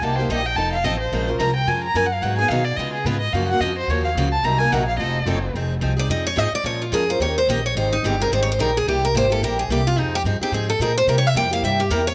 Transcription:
0.01 C2 C3 G3 A#3 D#4 G4 A5
0.18 A#3 D#4 G4 C5
0.28 A#1 C3 G3 A#3 D#4 G4 D#5
0.46 G5
0.56 F1 F3 C4 D#4 A4 A5
0.73 F5
0.84 A1 F3 C4 D#4 A4 D#5
0.99 C5
1.12 A#1 F3 G#3 C#4 F4 A#4
1.28 C#4 F4 A#4
1.38 C2 F3 G#3 C#4 F4 A#4 A#5
1.56 G5
1.66 F2 F3 G#3 C#4 F4 A#4 G#5
1.84 A#5
1.94 F#2 F3 G#3 C#4 F4 A#4 G#5
2.06 F#5
2.13 F5
2.22 G#2 D#3 F#3 B3 D#4 G#4 F#5
2.37 B3 D#4 G#4 G#5
2.48 B2 D#3 F#3 B3 D#4 G#4 F5
2.64 D5
2.76 C#3 G#3 B3 F4 G#4 D#5
2.93 G#4
3.04 G#2 C#3 G#3 B3 F4 G#4 B4
3.21 D#5
3.33 F#2 C#3 F3 A#3 C#4 F#4 F5
3.48 C#4 F#4 F#5
3.53 A#3
3.60 F2 C#3 F3 A#3 C#4 F#4 D#5
3.78 C5
3.87 D#2 C#3 F3 A#3 C#4 F#4 C#5
4.04 F5
4.15 C#2 C#3 F3 A#3 C#4 F#4
4.32 A5
4.43 C2 C3 F#3 A#3 D#4 A#4 A#5
4.59 A#3 D#4 A#4 G#5
4.70 A#1 C3 F#3 A#3 D#4 A#4 F#5
4.88 F5
4.97 F1 F3 C4 D#4 A4 D#5
5.26 F#1 F3 C4 D#4 A4
5.54 F1 F3 C4 D#4 G#4
5.81 C2 F3 C4 D#4 G#4
5.97 C4 D#4 G#4 D5
6.09 F2 F3 C4 D#4 G#4 D#5
6.27 C#5
6.36 G#2 F3 C4 D#4 G#4 D#5
6.52 D5, muted upright bass stroke
6.64 A#2 F3 G#3 C#4 F4 A#4 C#5
6.82 F4
6.92 F2 F3 G#3 C#4 F4 G#4 A#4
7.09 C#4 F4 A#4 C5
7.19 D#2 D#3 A#3 C#4 G4 A#4 C#5
7.38 C5
7.47 A#1 D#3 A#3 C#4 G4 A#4 D#5
7.66 C#5
7.75 G#1 D#3 G3 C4 D#4 G#4 C5
7.93 D#4
8.03 G1 D#3 G3 C4 D#4 G4 G#4
8.20 C4 D#4 G#4 A#4
8.31 G#1 D#3 G3 C4 D#4 G#4 C5
8.43 C#5
8.52 C5
8.59 A#1 D#3 G3 C4 D#4 G#4 A#4
8.77 G#4
8.86 C2 C3 G3 A#3 E4 G4
9.05 A#4
9.14 G#1 C3 G3 A#3 E4 G4 C5
9.30 A#3 E4 G4 A4
9.42 A#1 C3 G3 A#3 E4 G4 A#4
9.59 G#4
9.68 C2 C3 G3 A#3 E4 G4
9.87 F4
9.97 F2 F3 C4 D#4 G#4
10.15 G4
10.24 G2 F3 C4 D#4 G#4
10.40 C4 D#4 G4 G#4, muted upright bass stroke
10.51 G#2 F3 C4 D#4 G#4
10.70 A4
10.79 A#2 F3 C4 D#4 G#4 A#4
10.97 C5
11.07 C3 G3 A#3 E4 G4 A#4
11.18 C#5
11.27 E5
11.34 F2 C3 G3 A#3 E4 G4 G5
11.51 A#3 E4 G4 F5
11.62 G2 C3 G3 A#3 E4 G4 E5
11.80 G4
11.90 E2 C3 G3 A#3 E4 G4 A#4
12.07 C#5

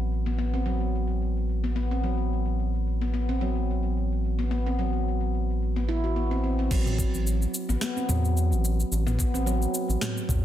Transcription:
Already playing: A1
0.26 B3
0.38 B3
0.54 C4
0.66 F#3
1.64 B3
1.76 B3
1.91 C4
2.04 F#3
3.01 B3
3.14 B3
3.29 C4
3.41 F#3
4.39 B3
4.51 B3
4.66 C4
4.79 F#3
5.76 B3
5.89 E4
6.04 F#4
6.16 B3
6.31 C4
6.44 C4
6.59 C4
6.71 A1 F#3, kick, crash, shaker
6.86 mid tom, shaker
6.99 kick, shaker
7.14 A1, shaker
7.27 shaker
7.42 shaker
7.54 shaker
7.69 A1 B3, shaker
7.81 B3, snare, shaker
7.97 C4, shaker
8.09 E2 F#3, mid tom, shaker
8.25 shaker
8.37 shaker
8.52 A1, shaker
8.65 shaker
8.80 shaker
8.92 A1, shaker
9.07 B3, mid tom, shaker
9.19 B3, kick, shaker
9.34 A1 C4, shaker
9.46 F#3, shaker
9.62 shaker
9.74 shaker
9.89 A1, shaker
10.01 snare, mid tom, shaker
10.17 shaker
10.29 E2, kick, mid tom, shaker

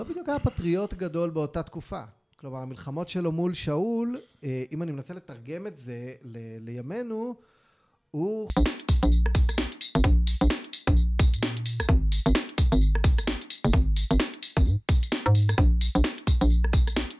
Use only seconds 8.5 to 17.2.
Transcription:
8.57 A#1, closed hi-hat, tambourine
8.66 snare, tambourine
8.80 closed hi-hat
8.89 kick, open hi-hat, tambourine
9.03 A#1, closed hi-hat, tambourine
9.12 tambourine
9.26 cross-stick
9.35 kick, open hi-hat, tambourine
9.49 cross-stick, closed hi-hat, tambourine
9.58 snare
9.72 closed hi-hat
9.81 open hi-hat, tambourine
9.95 G#1, closed hi-hat, tambourine
10.04 A#1, kick, tambourine
10.27 open hi-hat, tambourine
10.41 A#1, closed hi-hat, tambourine
10.50 snare, tambourine
10.64 closed hi-hat
10.73 open hi-hat, tambourine
10.87 A#1, kick, closed hi-hat, tambourine
10.96 tambourine
11.19 kick, open hi-hat, tambourine
11.34 A#2, closed hi-hat, tambourine
11.43 snare
11.57 closed hi-hat
11.66 open hi-hat, tambourine
11.80 G#1, cross-stick, closed hi-hat, tambourine
11.89 G#1, kick, tambourine
12.12 open hi-hat, tambourine
12.26 G#1, closed hi-hat, tambourine
12.35 snare
12.49 closed hi-hat
12.58 kick, open hi-hat, tambourine
12.72 G#1, closed hi-hat, tambourine
12.81 tambourine
12.95 cross-stick
13.04 kick, open hi-hat, tambourine
13.18 cross-stick, closed hi-hat, tambourine
13.27 snare
13.41 closed hi-hat
13.50 open hi-hat, tambourine
13.64 F#1, closed hi-hat, tambourine
13.73 G#1, kick, tambourine
13.96 open hi-hat, tambourine
14.11 G#1, closed hi-hat, tambourine
14.20 snare, tambourine
14.34 closed hi-hat
14.43 open hi-hat, tambourine
14.57 G#1, kick, closed hi-hat, tambourine
14.66 G#2, tambourine
14.89 kick, open hi-hat, tambourine
15.03 closed hi-hat, tambourine
15.12 snare, tambourine
15.26 G#2, closed hi-hat
15.35 open hi-hat, tambourine
15.49 cross-stick, closed hi-hat, tambourine
15.58 A#1, kick, tambourine
15.81 open hi-hat, tambourine
15.95 A#1, closed hi-hat, tambourine
16.04 snare, tambourine
16.18 closed hi-hat
16.27 kick, open hi-hat, tambourine
16.41 A#1, closed hi-hat, tambourine
16.50 tambourine
16.64 cross-stick
16.73 kick, open hi-hat, tambourine
16.87 cross-stick, closed hi-hat, tambourine
16.96 snare, tambourine
17.11 closed hi-hat

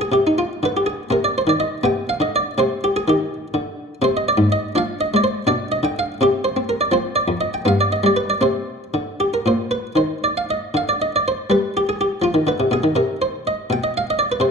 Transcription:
Already playing: D4
0.01 G#4
0.12 C3 G4
0.27 D#4
0.38 F4
0.63 D3 B4
0.77 G4
0.86 G#4
1.10 C3 C4 A#4
1.24 D5
1.38 C5
1.47 D#3 D5
1.60 D#5
1.83 C3 B3 G5
2.09 F5
2.20 D3 D#5
2.36 D5
2.58 C3 C4 C5
2.84 G4
2.96 G#4
3.08 D#3 G4
3.54 D3
4.02 C3 C4 C5
4.17 D#5
4.28 D5
4.37 G#2
4.52 D#5
4.75 F3 D4 F5
5.01 D#5
5.14 G#3 D5
5.24 C5
5.47 B2 D4 D5
5.72 D#5
5.83 D3 G5
5.99 F5
6.21 C3 C4 G4
6.44 C5
6.57 C4
6.69 A#4
6.81 D5
6.91 F3 C4 C5
7.16 D5
7.28 F2
7.41 D#5
7.54 G5
7.65 G2 B3 F5
7.81 D5
7.92 D#5
8.03 G3 D5
8.16 B4
8.30 D5
8.41 C3 C4 C5
8.94 D3
9.20 G4
9.34 A#4
9.46 A#2 C5
9.71 B4
9.96 D#3 C5
10.24 D5
10.37 F5
10.50 D#5
10.74 D3 F5
10.89 D5
11.02 D#5
11.16 D5
11.28 C5
11.50 G3 B4
11.77 G4
11.89 G#4
12.01 G4
12.22 F3 F4
12.34 D#3
12.47 D3 B4
12.60 C3
12.71 B2 G#4
12.83 D#3
12.95 C3 A#4
13.22 C5
13.47 D#5
13.70 B2 G5
13.84 D#5
13.97 F5
14.10 D#5
14.19 D5
14.32 B4
14.40 C3 C5

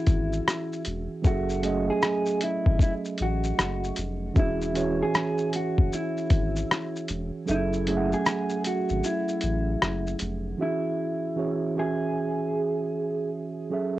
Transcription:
Already playing: E3 C#4 E4 F#4 G#4 E5
0.06 G#1, kick, closed hi-hat, shaker
0.32 shaker
0.48 cross-stick, shaker
0.72 shaker
0.85 E1, closed hi-hat, shaker
1.22 F#1 F#3 C#4 G#4 A4 E5, kick, shaker
1.27 F#4
1.49 shaker
1.62 F#3 A3 C#4 G#4 D#5, closed hi-hat, shaker
1.90 G#4
2.02 cross-stick, shaker
2.26 shaker
2.41 E4, closed hi-hat, shaker
2.66 G#1, kick
2.79 E4, kick, shaker
3.05 shaker
3.18 A1, closed hi-hat, shaker
3.22 F#4
3.44 shaker
3.59 F#1, cross-stick, shaker
3.84 shaker
3.96 F1, closed hi-hat, shaker
4.34 E1 E3 C#4 F#4 G#4 E5, kick, shaker
4.39 E4
4.61 shaker
4.74 E3 C#4 F#4 G#4 C#5, closed hi-hat, shaker
5.02 G#4
5.14 cross-stick, shaker
5.38 shaker
5.53 F#4, closed hi-hat, shaker
5.78 F#1, kick
5.92 E4, shaker
6.17 shaker
6.30 G#1, kick, closed hi-hat, shaker
6.56 shaker
6.71 cross-stick, shaker
6.96 shaker
7.08 E1, closed hi-hat, shaker
7.46 F#1 F#3 C#4 G#4 A4 E5, shaker
7.51 E4
7.73 shaker
7.87 F#3 A3 C#4 G#4 E5, closed hi-hat, shaker
7.97 F#5
8.12 G#4, shaker
8.26 cross-stick, shaker
8.49 shaker
8.64 F#4, closed hi-hat, shaker
8.89 G#1, shaker
9.04 E4, shaker
9.28 shaker
9.41 A1, closed hi-hat, shaker
9.82 F#1, cross-stick, shaker
10.07 shaker
10.19 F1, closed hi-hat, shaker
10.57 E3 C#4 F#4 G#4 E5
10.62 E4
11.36 E3 C#4 F#4 G#4 C#5
11.75 E3 C#4 F#4 G#4 E5
11.79 G#4
13.70 F#3 C#4 G#4 A4 E5

